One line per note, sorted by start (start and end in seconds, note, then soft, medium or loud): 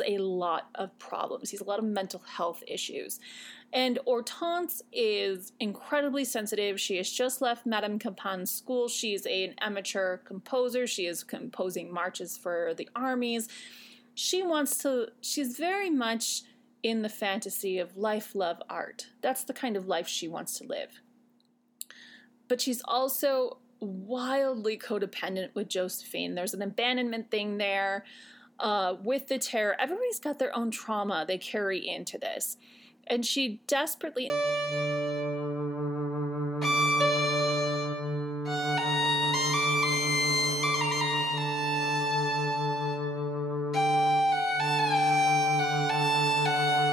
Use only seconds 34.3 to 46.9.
34.30 34.44 D3 medium
34.30 35.18 D5 medium
34.61 37.92 D3 medium
36.63 37.02 D6 medium
37.00 37.81 D5 medium
37.94 41.23 D3 medium
38.47 38.79 F#5 medium
38.78 39.35 A#5 medium
39.34 39.55 C6 medium
39.53 39.84 D6 medium
39.83 40.65 C6 medium
40.63 40.76 D6 medium
40.74 40.82 C6 medium
40.81 40.93 A#5 medium
40.91 41.03 C6 medium
41.01 41.39 A#5 medium
41.23 44.36 D3 medium
41.38 42.93 A5 medium
43.73 44.34 G5 medium
44.32 44.61 F#5 medium
44.53 46.92 D3 medium
44.60 44.80 A5 medium
44.79 45.61 G5 medium
45.59 45.91 F#5 medium
45.89 46.47 A5 medium
46.46 46.92 F#5 medium